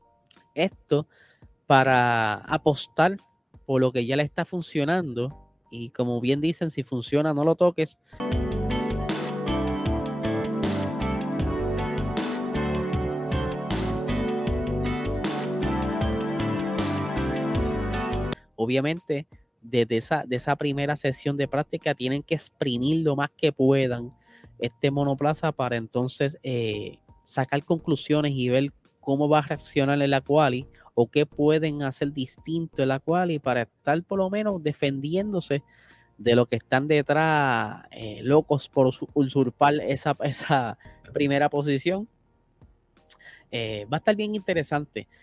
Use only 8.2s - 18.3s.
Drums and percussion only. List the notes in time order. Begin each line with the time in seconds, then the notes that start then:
8.32 kick, closed hi-hat
8.52 closed hi-hat
8.71 closed hi-hat
8.90 closed hi-hat
9.09 snare, closed hi-hat
9.29 closed hi-hat
9.48 closed hi-hat
9.67 closed hi-hat
9.86 kick, closed hi-hat
10.06 closed hi-hat
10.25 closed hi-hat
10.44 closed hi-hat
10.63 snare, closed hi-hat
10.83 closed hi-hat
11.02 closed hi-hat
11.21 closed hi-hat
11.40 kick, closed hi-hat
11.78 closed hi-hat
11.98 closed hi-hat
12.17 snare, closed hi-hat
12.55 closed hi-hat
12.75 closed hi-hat
12.93 kick, closed hi-hat
13.32 kick, closed hi-hat
13.52 closed hi-hat
13.71 snare, closed hi-hat
14.09 closed hi-hat
14.28 closed hi-hat
14.47 kick, closed hi-hat
14.67 closed hi-hat
14.86 closed hi-hat
15.05 closed hi-hat
15.24 snare, closed hi-hat
15.44 closed hi-hat
15.63 closed hi-hat
15.82 closed hi-hat
16.01 kick, closed hi-hat
16.21 closed hi-hat
16.40 closed hi-hat
16.59 closed hi-hat
16.79 snare, closed hi-hat
16.98 closed hi-hat
17.17 closed hi-hat
17.36 closed hi-hat
17.55 kick, closed hi-hat
17.94 closed hi-hat
18.13 closed hi-hat